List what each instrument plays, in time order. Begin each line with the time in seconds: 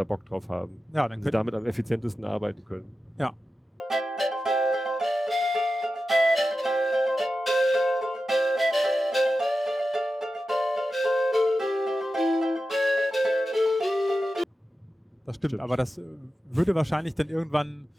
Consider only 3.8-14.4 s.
3.90 charango E4 G4 C5 E5 G5, pan flute E5
4.18 charango E4 C5 E5 G5, pan flute D5
4.32 charango E4 C5 G5
4.45 charango E4 G4 C5 E5 G5, pan flute C5
4.73 charango E4 C5 E5 G5
4.86 charango E4 C5 G5
5.00 charango A4 D5 F5, pan flute D5
5.27 charango A4 D5 F5, pan flute F5
5.41 charango D5 F5
5.54 charango A4 D5 F5
5.82 charango A4 D5 F5
5.96 charango D5 F5
6.09 charango E4 G4 C5 E5 G5, pan flute E5
6.36 charango E4 C5 E5 G5, pan flute D5
6.51 charango E4 C5 G5
6.58 pan flute D5
6.63 charango E4 G4 C5 E5 G5, pan flute C5
6.92 charango E4 C5 E5 G5
7.07 charango E4 C5 G5
7.17 charango A4 C5 F5, pan flute D5
7.46 charango A4 C5 F5, pan flute C5
7.61 charango C5 F5
7.74 charango A4 C5 F5
8.01 charango A4 C5 F5
8.15 charango C5 F5
8.28 charango E4 G4 C5 E5 G5, pan flute C5
8.56 charango E4 C5 E5 G5, pan flute E5
8.71 charango E4 C5 G5, pan flute D5
8.84 charango E4 G4 C5 E5 G5
9.12 charango E4 C5 E5 G5, pan flute C5
9.25 charango E4 C5 G5
9.39 charango A4 D5 F5, pan flute D5
9.66 charango A4 D5 F5
9.79 charango D5 F5
9.94 charango A4 D5 F5
10.21 charango A4 D5 F5
10.35 charango D5 F5
10.48 charango A4 C5 F5, pan flute D5
10.76 charango A4 C5 F5
10.90 charango C5 F5, pan flute C5
11.04 charango A4 C5 F5
11.32 charango A4 C5 F5, pan flute A4
11.46 charango C5 F5
11.59 charango E4 G4 C5 E5 G5, pan flute G4
11.87 charango E4 C5 E5 G5
12.01 charango E4 C5 G5
12.14 charango E4 G4 C5 E5 G5, pan flute E4
12.41 charango E4 C5 E5 G5
12.55 charango E4 C5 G5
12.70 charango E4 A4 C#5 E5 A5, pan flute C#5
12.97 charango E4 A4 E5 A5
13.11 charango E4 A4 A5, pan flute C5
13.24 charango E4 A4 C#5 E5 A5
13.46 pan flute C5
13.53 charango E4 A4 E5 A5, pan flute A4
13.66 charango E4 A4 A5
13.80 pan flute G4, charango A4 D5 F5
14.08 charango A4 D5 F5
14.22 charango D5 F5
14.35 pan flute F4, charango A4 D5 F5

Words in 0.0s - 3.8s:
Bock drauf haben. Ja, dann Wenn sie können, damit am effizientesten arbeiten können.